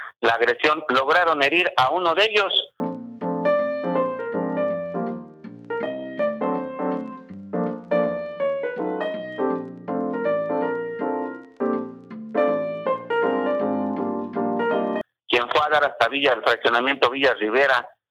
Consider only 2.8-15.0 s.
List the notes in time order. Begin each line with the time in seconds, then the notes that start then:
2.83 A#2
3.21 A2 F3 A3 C4 D4
3.45 D5
3.59 C3
3.83 F3 G#3 C4 D4
3.94 A#2 C5
4.19 A#4
4.32 G#2 F3 G#3 C4 D4
4.57 D5
4.70 F2
4.94 F3 G3 A#3 F4
5.06 D#2
5.44 A#1
5.70 A#4
5.80 C2 D#5
6.17 D2 D5
6.41 F#3 A3 C4 D4 C5
6.55 D#2
6.79 F#3 A3 C4 D4
6.92 D2
7.15 muted upright bass stroke
7.29 G2
7.53 F3 A3 A#3 D4
7.66 F2
7.91 F3 A3 A#3 D4 D5
8.03 E2
8.39 D#2 C#5
8.63 B4
8.76 C#2 F#3 A3 D#4 F4
9.01 D#5
9.14 B1
9.38 A3 C4 D4 G4
9.50 A#1
9.88 F1 A3 C4 D4 F4
10.13 A#4
10.24 A1 D5
10.49 A3 C4 D4 F4
10.61 A#1 A#4
10.99 C2 A3 C4 D4 F4
11.60 A#2 A3 C4 D4 G4
11.73 A#1
12.10 D2
12.35 A3 C4 D4 F4 D5
12.47 A1
12.85 A#1 C5
13.10 A#4
13.22 G1 G#3 C4 D4 F4
13.46 D5
13.59 G#1 G#3 C4 D4 F4
13.96 G1 G3 A#3 D4 F4
14.33 A#1 G3 A#3 D4 F4
14.59 A#4
14.69 C2 G3 A#3 D4 F4 D#5
14.95 D#5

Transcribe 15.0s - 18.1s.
quien fue a dar hasta Villa, el fraccionamiento Villa Rivera.